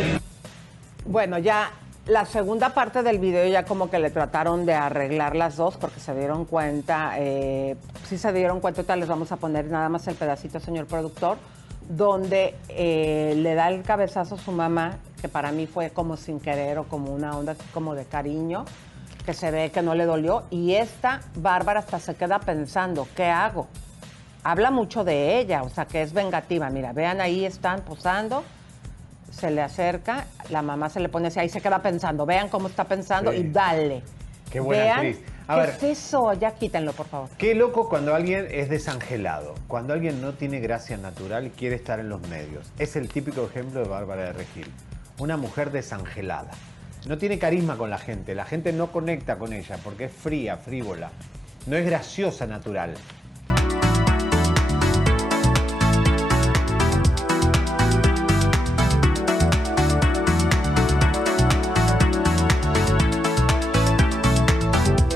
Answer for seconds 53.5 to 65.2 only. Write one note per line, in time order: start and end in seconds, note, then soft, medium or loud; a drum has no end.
53.50 55.02 F#4 medium
53.50 55.02 D5 medium
53.50 55.02 E5 medium
53.50 55.04 B5 medium
53.57 53.78 F#3 medium
53.57 53.78 A3 medium
53.57 53.78 D4 medium
53.57 53.78 E4 medium
53.57 53.79 F#4 loud
53.57 kick loud
53.57 clap loud
53.57 shaker medium
53.70 closed hi-hat medium
53.70 shaker medium
53.82 54.02 A1 loud
53.82 54.03 F#3 medium
53.82 54.03 A3 medium
53.82 54.03 D4 medium
53.82 54.03 E4 medium
53.82 54.03 F#4 loud
53.82 open hi-hat medium
53.82 shaker medium
53.95 closed hi-hat medium
53.95 shaker medium
54.07 54.28 F#3 loud
54.07 54.28 A3 loud
54.07 54.28 D4 loud
54.07 54.28 E4 loud
54.07 54.28 F#4 loud
54.07 kick loud
54.07 shaker medium
54.20 closed hi-hat soft
54.20 shaker soft
54.32 54.51 E2 loud
54.32 54.53 F#3 medium
54.32 54.53 A3 medium
54.32 54.53 D4 medium
54.32 54.53 E4 medium
54.32 54.53 A4 loud
54.32 open hi-hat medium
54.32 shaker medium
54.45 closed hi-hat loud
54.45 shaker loud
54.56 54.77 F#3 medium
54.56 54.77 A3 medium
54.56 54.78 D4 medium
54.56 54.78 E4 medium
54.56 54.78 F#4 loud
54.56 kick loud
54.56 clap loud
54.56 shaker medium
54.69 54.79 D2 loud
54.69 closed hi-hat medium
54.69 shaker medium
54.81 54.91 F#1 medium
54.81 55.02 F#3 medium
54.81 55.02 A3 medium
54.81 55.02 D4 medium
54.81 55.02 E4 medium
54.81 55.02 F#4 loud
54.81 open hi-hat medium
54.81 shaker soft
54.94 55.04 G1 medium
54.94 closed hi-hat medium
54.94 shaker medium
55.06 55.27 E3 loud
55.06 55.27 A3 loud
55.06 55.27 C#4 loud
55.06 55.27 E4 loud
55.06 65.16 E4 medium
55.06 56.78 A4 medium
55.06 55.27 A4 loud
55.06 56.78 C#5 medium
55.06 56.78 A5 medium
55.06 kick loud
55.06 shaker medium
55.19 closed hi-hat medium
55.19 shaker medium
55.31 55.52 E3 medium
55.31 55.52 A3 medium
55.31 55.52 C#4 medium
55.31 55.52 E4 medium
55.31 55.52 A4 loud
55.31 open hi-hat medium
55.31 shaker medium
55.44 55.53 B1 medium
55.44 closed hi-hat medium
55.44 shaker medium
55.56 55.77 E3 medium
55.56 55.77 A3 medium
55.56 55.77 C#4 medium
55.56 55.77 E4 medium
55.56 55.77 A4 loud
55.56 kick loud
55.56 clap loud
55.56 shaker medium
55.69 closed hi-hat medium
55.69 shaker medium
55.81 56.00 A1 loud
55.81 56.01 E3 medium
55.81 56.02 A3 medium
55.81 56.02 C#4 medium
55.81 56.02 E4 medium
55.81 56.02 A4 medium
55.81 open hi-hat medium
55.81 shaker soft
55.93 closed hi-hat medium
55.93 shaker medium
56.05 56.26 E3 loud
56.05 56.26 A3 loud
56.05 56.26 C#4 loud
56.05 56.26 E4 loud
56.05 56.27 A4 loud
56.05 kick loud
56.05 shaker medium
56.18 closed hi-hat soft
56.18 shaker soft
56.30 56.50 B1 loud
56.30 56.51 E3 medium
56.30 56.51 A3 medium
56.30 56.51 C#4 medium
56.30 56.51 E4 medium
56.30 56.51 F#4 loud
56.30 open hi-hat medium
56.30 shaker medium
56.43 closed hi-hat loud
56.43 shaker loud
56.55 56.76 E3 medium
56.55 56.76 A3 medium
56.55 56.76 C#4 medium
56.55 56.76 E4 medium
56.55 56.76 F#4 loud
56.55 kick loud
56.55 clap loud
56.55 shaker medium
56.68 56.77 A1 medium
56.68 closed hi-hat medium
56.68 shaker medium
56.80 56.90 E1 loud
56.80 57.21 E3 loud
56.80 57.21 G3 medium
56.80 57.21 B3 medium
56.80 57.22 E4 medium
56.80 59.01 G4 medium
56.80 57.22 G4 loud
56.80 59.01 B4 medium
56.80 59.01 G5 medium
56.80 open hi-hat medium
56.80 shaker medium
56.92 57.02 F#1 medium
56.92 closed hi-hat medium
56.92 shaker medium
57.05 57.14 E1 loud
57.05 kick loud
57.05 shaker medium
57.17 closed hi-hat medium
57.17 shaker medium
57.29 57.50 E3 medium
57.29 57.50 G3 medium
57.29 57.50 B3 medium
57.29 57.50 E4 medium
57.29 57.50 F#4 loud
57.29 open hi-hat medium
57.29 shaker medium
57.42 57.52 E1 loud
57.42 closed hi-hat medium
57.42 shaker medium
57.54 57.75 E3 medium
57.54 57.75 G3 medium
57.54 57.75 B3 medium
57.54 57.75 E4 medium
57.54 57.75 G4 loud
57.54 kick loud
57.54 clap loud
57.54 shaker medium
57.67 closed hi-hat medium
57.67 shaker medium
57.79 57.98 A1 loud
57.79 58.00 E3 medium
57.79 58.00 G3 medium
57.79 58.00 B3 medium
57.79 58.00 E4 medium
57.79 58.00 F#4 loud
57.79 open hi-hat medium
57.79 shaker medium
57.91 closed hi-hat medium
57.91 shaker medium
58.04 58.25 E3 loud
58.04 58.25 G3 loud
58.04 58.25 B3 loud
58.04 58.25 E4 loud
58.04 58.25 G4 loud
58.04 kick loud
58.04 shaker medium
58.16 closed hi-hat soft
58.16 shaker soft
58.29 58.48 G1 loud
58.29 58.49 E3 medium
58.29 58.49 G3 medium
58.29 58.49 B3 medium
58.29 58.50 E4 medium
58.29 58.50 G4 loud
58.29 open hi-hat medium
58.29 shaker medium
58.41 closed hi-hat loud
58.41 shaker loud
58.53 58.74 E3 medium
58.53 58.74 G3 medium
58.53 58.74 B3 medium
58.53 58.74 E4 medium
58.53 58.74 G4 loud
58.53 kick loud
58.53 clap loud
58.53 shaker medium
58.66 58.76 E1 medium
58.66 closed hi-hat medium
58.66 shaker medium
58.78 58.88 B1 medium
58.78 58.99 E3 medium
58.78 58.99 G3 medium
58.78 58.99 B3 medium
58.78 58.99 E4 medium
58.78 58.99 A4 loud
58.78 open hi-hat medium
58.78 shaker medium
58.91 59.00 C#2 medium
58.91 closed hi-hat medium
58.91 shaker medium
59.03 59.13 D2 loud
59.03 59.24 F#3 loud
59.03 59.24 A3 loud
59.03 59.24 D4 loud
59.03 59.24 E4 loud
59.03 59.15 F#4 loud
59.03 59.24 F#4 loud
59.03 64.69 A4 medium
59.03 61.00 D5 medium
59.03 62.96 F#5 medium
59.03 kick loud
59.03 shaker medium
59.16 59.27 D5 medium
59.16 closed hi-hat medium
59.16 shaker medium
59.28 59.49 F#3 medium
59.28 59.49 A3 medium
59.28 59.49 D4 medium
59.28 59.49 E4 medium
59.28 59.49 F#4 loud
59.28 59.40 E5 medium
59.28 open hi-hat medium
59.28 shaker medium
59.40 59.50 E2 medium
59.40 59.52 F#5 medium
59.40 closed hi-hat medium
59.40 shaker medium
59.52 59.73 F#3 medium
59.52 59.73 A3 medium
59.52 59.73 D4 medium
59.52 59.73 E4 medium
59.52 59.74 F#4 loud
59.52 59.64 E5 medium
59.52 kick loud
59.52 clap loud
59.52 shaker medium
59.65 59.76 F#5 medium
59.65 closed hi-hat medium
59.65 shaker medium
59.77 59.97 D2 loud
59.77 59.98 F#3 medium
59.77 59.98 A3 medium
59.77 59.98 D4 medium
59.77 59.98 E4 medium
59.77 59.98 F#4 loud
59.77 59.89 F#5 medium
59.77 open hi-hat medium
59.77 shaker medium
59.90 60.02 D5 medium
59.90 closed hi-hat medium
59.90 shaker medium
60.02 60.23 F#3 loud
60.02 60.23 A3 loud
60.02 60.23 D4 loud
60.02 60.23 E4 loud
60.02 60.23 F#4 loud
60.02 kick loud
60.02 shaker medium
60.15 60.26 D5 medium
60.15 closed hi-hat soft
60.15 shaker soft
60.27 60.46 E2 loud
60.27 60.48 F#3 medium
60.27 60.48 A3 medium
60.27 60.48 D4 medium
60.27 60.48 E4 medium
60.27 60.48 F#4 loud
60.27 open hi-hat medium
60.27 shaker medium
60.40 closed hi-hat loud
60.40 shaker loud
60.51 60.72 F#3 medium
60.51 60.72 A3 medium
60.51 60.73 D4 medium
60.51 60.73 E4 medium
60.51 60.73 F#4 medium
60.51 kick loud
60.51 clap loud
60.51 shaker medium
60.64 60.74 D2 medium
60.64 60.76 F#5 medium
60.64 closed hi-hat medium
60.64 shaker medium
60.76 60.86 B1 loud
60.76 60.97 F#3 medium
60.76 60.97 A3 medium
60.76 60.97 D4 medium
60.76 60.97 E4 medium
60.76 60.97 F#4 loud
60.76 60.88 A4 medium
60.76 open hi-hat medium
60.76 shaker medium
60.89 60.99 C#2 medium
60.89 61.01 A4 medium
60.89 closed hi-hat medium
60.89 shaker medium
61.01 61.11 D2 loud
61.01 61.22 F#3 loud
61.01 61.22 A3 loud
61.01 61.22 D4 loud
61.01 61.22 E4 loud
61.01 61.13 F#4 loud
61.01 61.22 F#4 loud
61.01 64.70 C#5 medium
61.01 kick loud
61.01 shaker medium
61.14 61.26 D5 medium
61.14 closed hi-hat medium
61.14 shaker medium
61.26 61.47 F#3 medium
61.26 61.47 A3 medium
61.26 61.47 D4 medium
61.26 61.47 E4 medium
61.26 61.47 F#4 loud
61.26 61.38 E5 medium
61.26 open hi-hat medium
61.26 shaker medium
61.39 61.48 B1 medium
61.39 61.50 F#5 medium
61.39 closed hi-hat medium
61.39 shaker medium
61.51 61.72 F#3 medium
61.51 61.72 A3 medium
61.51 61.72 D4 medium
61.51 61.72 E4 medium
61.51 61.72 F#4 loud
61.51 61.63 E5 medium
61.51 kick loud
61.51 clap loud
61.51 shaker medium
61.63 61.75 F#5 medium
61.63 closed hi-hat medium
61.63 shaker medium
61.76 61.95 A1 loud
61.76 61.96 F#3 medium
61.76 61.97 A3 medium
61.76 61.97 D4 medium
61.76 61.97 E4 medium
61.76 61.97 F#4 loud
61.76 61.88 F#5 medium
61.76 open hi-hat medium
61.76 shaker medium
61.88 62.00 D5 medium
61.88 closed hi-hat medium
61.88 shaker medium
62.00 62.21 F#3 loud
62.00 62.21 A3 loud
62.00 62.21 D4 loud
62.00 62.21 E4 loud
62.00 62.21 F#4 loud
62.00 kick loud
62.00 shaker medium
62.13 62.25 D5 medium
62.13 closed hi-hat soft
62.13 shaker soft
62.25 62.45 E2 loud
62.25 62.46 F#3 medium
62.25 62.46 A3 medium
62.25 62.46 D4 medium
62.25 62.46 E4 medium
62.25 62.46 F#4 loud
62.25 open hi-hat medium
62.25 shaker medium
62.38 closed hi-hat loud
62.38 shaker loud
62.50 62.71 F#3 medium
62.50 62.71 A3 medium
62.50 62.71 D4 medium
62.50 62.71 E4 medium
62.50 62.71 F#4 loud
62.50 kick loud
62.50 clap loud
62.50 shaker medium
62.63 62.72 D2 loud
62.63 62.74 F#5 medium
62.63 closed hi-hat medium
62.63 shaker medium
62.75 62.85 F#1 medium
62.75 62.96 F#3 medium
62.75 62.96 A3 medium
62.75 62.96 D4 medium
62.75 62.96 E4 medium
62.75 62.96 F#4 loud
62.75 62.86 A4 medium
62.75 open hi-hat medium
62.75 shaker soft
62.87 62.97 G1 loud
62.87 62.99 A4 medium
62.87 closed hi-hat medium
62.87 shaker medium
63.00 63.20 E3 loud
63.00 63.20 A3 loud
63.00 63.21 C#4 loud
63.00 63.11 E4 loud
63.00 63.21 E4 loud
63.00 63.21 A4 loud
63.00 64.72 A5 medium
63.00 kick loud
63.00 shaker medium
63.12 63.24 C#5 medium
63.12 closed hi-hat medium
63.12 shaker medium
63.24 63.45 E3 medium
63.24 63.45 A3 medium
63.24 63.45 C#4 medium
63.24 63.45 E4 medium
63.24 63.45 A4 loud
63.24 63.36 E5 medium
63.24 open hi-hat medium
63.24 shaker medium
63.37 63.47 B1 loud
63.37 63.49 E6 medium
63.37 closed hi-hat medium
63.37 shaker medium
63.49 63.70 E3 medium
63.49 63.70 A3 medium
63.49 63.70 C#4 medium
63.49 63.70 E4 medium
63.49 63.70 A4 loud
63.49 63.61 E5 medium
63.49 kick loud
63.49 clap loud
63.49 shaker medium
63.62 63.73 E6 medium
63.62 closed hi-hat medium
63.62 shaker medium
63.74 63.94 A1 loud
63.74 63.95 E3 medium
63.74 63.95 A3 medium
63.74 63.95 C#4 medium
63.74 63.95 E4 medium
63.74 63.95 B4 loud
63.74 63.86 E6 medium
63.74 open hi-hat medium
63.74 shaker medium
63.87 63.98 C#5 medium
63.87 closed hi-hat medium
63.87 shaker medium
63.99 64.20 E3 loud
63.99 64.20 A3 loud
63.99 64.20 C#4 loud
63.99 64.20 E4 loud
63.99 64.20 G4 loud
63.99 kick loud
63.99 shaker medium
64.11 64.23 C#5 medium
64.11 closed hi-hat soft
64.11 shaker soft
64.23 64.43 B1 loud
64.23 64.44 E3 medium
64.23 64.44 A3 medium
64.23 64.45 C#4 medium
64.23 64.45 E4 medium
64.23 64.45 A4 loud
64.23 open hi-hat medium
64.23 shaker medium
64.36 closed hi-hat loud
64.36 shaker loud
64.48 64.69 E3 medium
64.48 64.69 A3 medium
64.48 64.69 C#4 medium
64.48 64.69 E4 medium
64.48 64.69 A4 loud
64.48 kick loud
64.48 clap loud
64.48 shaker medium
64.61 64.71 A1 loud
64.61 64.73 E6 medium
64.61 closed hi-hat medium
64.61 shaker medium
64.73 64.83 E1 loud
64.73 65.15 E3 loud
64.73 65.15 G3 medium
64.73 65.15 B3 medium
64.73 65.15 E4 medium
64.73 64.85 G4 medium
64.73 65.16 G4 medium
64.73 65.15 G4 loud
64.73 65.16 B4 medium
64.73 65.16 G5 medium
64.73 open hi-hat medium
64.73 shaker soft
64.86 64.95 F#1 medium
64.86 64.97 G4 medium
64.86 closed hi-hat medium
64.86 shaker medium
64.98 65.08 E1 loud
64.98 65.10 E4 loud
64.98 kick loud
64.98 shaker medium
65.11 65.16 B4 medium
65.11 closed hi-hat medium
65.11 shaker medium